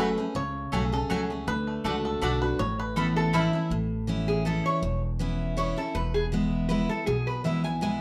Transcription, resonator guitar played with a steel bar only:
3.16 A4
3.34 E4
4.28 G#4
4.45 A4
4.66 C#5
5.57 C#5
5.78 A4
5.95 B4
6.14 G#4
6.69 B4
6.89 A4
7.06 G#4
7.27 B4
7.45 E5
7.64 G#5
7.82 G#5

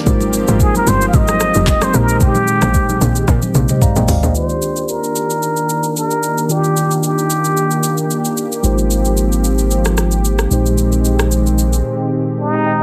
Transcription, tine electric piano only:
0.06 G#3 D#4 F4 G4 A#4 C5
1.93 A#2 G#3 D#4 G4 C5
3.70 C5 D#5
3.82 D5 F5 A#5
3.97 D#5 G5
4.09 D5 F5
4.23 C5 D#5
4.34 D#3 A#3 F4 G4 D5
6.49 D#3 A#3 F4 G4 D5
8.63 G#3 D#4 F4 G4 A#4 C5
10.50 A#2 G#3 D#4 G4 C5
12.54 G5 A#5
12.66 D#5 G5

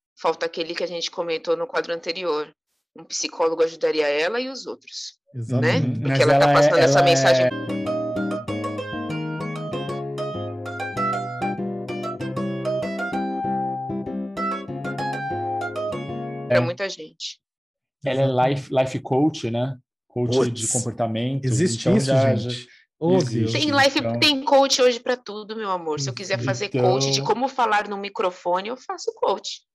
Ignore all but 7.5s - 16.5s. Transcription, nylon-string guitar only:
Already playing: A#2 G3 C#4 D#4
7.67 G3 C#4 D#4
7.85 A#2
8.15 G3 C#4 D#4
8.47 G#2 G#3 A#3 D#4
8.92 G#3 A#3 D#4
9.09 D#3
9.40 G#3 A#3 D#4
9.71 C#3 G#3 C4 F4
9.88 G#3 F4
10.34 G#2 G#3 C4 F4
10.96 B2 G3 D4 F4
11.41 G3 D4 F4
11.57 B2 G3 D4 F4
11.88 G3 D4 F4
12.20 C3 G3 C4 E4
12.36 G3 E4
12.82 G3 C4 E4
13.12 G3 C4 E4
13.44 C3 G3 C4 E4
13.89 G3 C4 E4
14.06 G3 C4 E4
14.36 G3 C4 E4
14.68 C#3 G#3 C4 F4
14.84 G#3 C4 F4
14.98 G#3 C4 F4
15.30 G#2 G#3 C4 F4
15.92 C#3 G#3 A#3 F4
16.08 G#3 A#3 F4

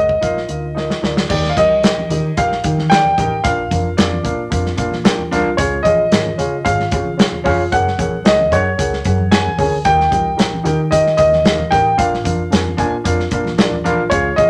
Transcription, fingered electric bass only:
Already playing: C#2
0.22 A#1
0.49 D2
1.03 D2
1.30 D#2
1.57 C2
1.83 A#1
2.10 D#3
2.38 A#1
2.64 D#3
3.18 A1
3.45 A#1
3.71 F1
3.98 F2
4.25 A#2
4.51 F2
4.78 A#2
5.31 C2
5.58 C#2
5.85 A#1
6.11 G#1
6.38 C#3
6.65 G#1
6.92 C#3
7.45 F1
7.72 F#1
7.99 A#1
8.26 C#2
8.52 F#2
8.79 C#2
9.05 F#2
9.58 D2
9.85 D#2
10.12 C2
10.38 A#1
10.65 D#3
11.19 D#2
11.72 A1
11.99 A#1
12.25 F1
12.52 F2
12.78 A#2
13.05 F2
13.32 A#2
13.58 A#1
13.85 A#1
14.11 C#2
14.38 A#1

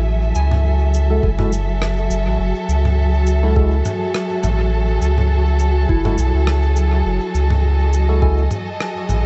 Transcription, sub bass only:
Already playing: A1
0.35 C#2
1.23 F#1
2.10 F#1
2.26 A1
2.40 F#1
2.69 C#2
4.44 A1
5.02 C#2
5.89 F#1
6.18 B1
6.34 C#2
7.06 F#1
7.35 C#2
9.09 A1

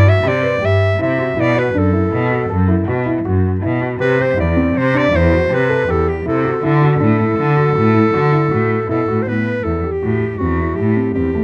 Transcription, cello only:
Already playing: G2
0.23 C3
0.62 G2
0.99 C3
1.37 B2
1.75 F#2
2.12 B2
2.50 F#2
2.88 B2
3.25 F#2
3.63 B2
4.00 C3
4.38 E2
4.76 C3
5.13 E2
5.51 C3
5.88 E2
6.26 C3
6.63 D3
7.00 A2
7.38 D3
7.76 A2
8.14 D3
8.52 A2
8.90 B2
9.09 A2
9.28 A2
9.66 E2
10.03 A2
10.41 E2
10.78 A2
11.16 E2

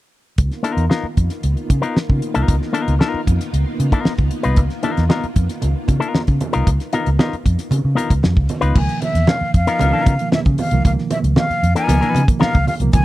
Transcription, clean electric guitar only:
0.63 B3 D#4 F4 A#4
0.90 B3 D#4 F4 A#4
1.82 B3 D#4 F4 A#4
2.34 B3 D#4 F4 A#4
2.73 B3 D#4 F4 A#4
2.99 B3 D#4 F4 A#4
3.92 B3 D#4 F4 A#4
4.43 B3 D#4 F4 B4
4.83 B3 D#4 F4 A#4
5.09 B3 D#4 F4 A#4
6.00 B3 D#4 F4 A#4
6.53 B3 D#4 F4 A#4
6.93 B3 D#4 F4 A#4
7.19 B3 D#4 F4 A#4
7.95 B3 D#4 F4 A#4
8.61 B3 D#4 F4 B4
9.67 F3 B3 D#4 A#4
9.80 F3 B3 D#4 A#4
9.93 F3 B3 D#4 A#4
11.75 F3 B3 D#4 A#4
11.87 F3 B3 D#4 A#4
12.01 F3 B3 D#4 B4
12.40 F3 B3 D#4 A#4

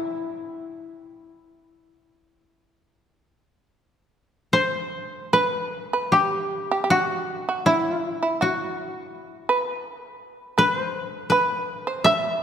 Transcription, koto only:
Already playing: E4 F#4
4.53 C5
5.33 B4
6.12 G4
6.90 F#4
7.66 E4
8.42 F#4
10.58 B4
10.75 C5
11.30 B4
12.04 E5

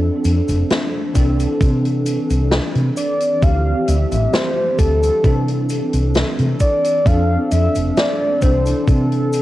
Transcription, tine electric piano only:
Already playing: F3 C4 D4 A4
1.14 E3 C4 D4 A4
3.41 E3 F3 C4 G4
5.23 E3 C4 D4 A4
7.05 F3 C4 D4 A4
8.40 E3 C4 D4 A4

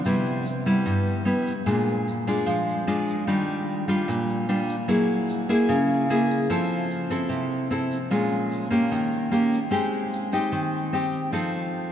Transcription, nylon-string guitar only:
0.05 C3 G3 B3 E4
0.66 G3 B3 E4
0.86 G2
1.25 G3 B3 E4
1.66 A#2 G#3 D4 F4
2.27 G#3 D4 F4
2.46 F3
2.87 G#3 D4 F4
3.27 D#3 G3 D4 F4
3.88 G3 D4 F4
4.08 A#2
4.49 G3 D4 F4
4.88 F#3 A#3 E4 G#4
5.49 A#3 E4 G#4
5.69 C#3
6.10 A#3 E4 G#4
6.50 F3 C4 E4 A4
7.10 C4 E4 A4
7.29 C3
7.71 C4 E4 A4
8.11 A#2 G#3 C#4 F4
8.71 A#3 C#4 G4
8.91 D#3
9.31 A#3 C#4 G4
9.71 G#3 C4 D#4 G4
10.32 C4 D#4 G4
10.52 D#3
10.93 C4 D#4 G4
11.33 F3 C4 D#4 A4

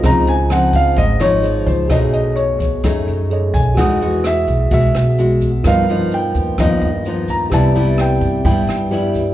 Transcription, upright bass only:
0.04 C#2
0.96 G#1
1.21 G#1
1.67 C#2
1.90 B1
2.84 F#2
3.07 F#2
3.54 B1
3.77 E2
4.47 B1
4.71 B1
4.94 B1
5.64 G2
6.35 D#2
6.58 D#2
6.81 D#2
7.52 C2
8.21 G2
8.45 G2
8.67 G2

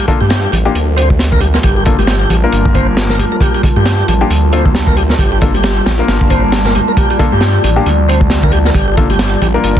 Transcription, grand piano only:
0.08 A#3 D4 F4 A4
0.65 A#3 D4 F4 G4
1.86 A#3 D4 F4 A4
2.44 A#3 D4 F4 A#4
4.21 A#3 D4 F4 G4
4.53 A#3 D4 F4 A4
5.42 A#3 D4 F4 A4
5.99 A#3 D4 F4 A#4
7.19 A#3 D4 F4 A4
7.76 A#3 D4 F4 G4
8.97 A#3 D4 F4 A4
9.54 A#3 D4 F4 A#4

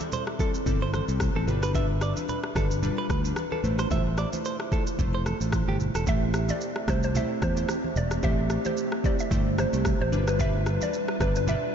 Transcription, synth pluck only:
6.09 E5
6.50 D5
6.90 C5
7.04 C5
7.17 E5
7.43 C5
7.97 D5
8.24 E5
8.66 C5
9.06 D5
9.20 E5
9.60 C5
10.01 C5
10.29 B4
10.41 E5
10.83 D5
11.22 B4
11.37 B4
11.49 E5

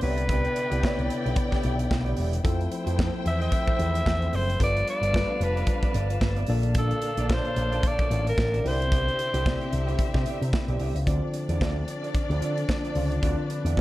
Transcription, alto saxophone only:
0.02 B4
3.27 E5
3.41 E5
4.35 C5
4.63 D5
4.90 D5
5.43 B4
6.78 A4
7.33 C5
7.87 D5
8.29 A#4
8.67 C5

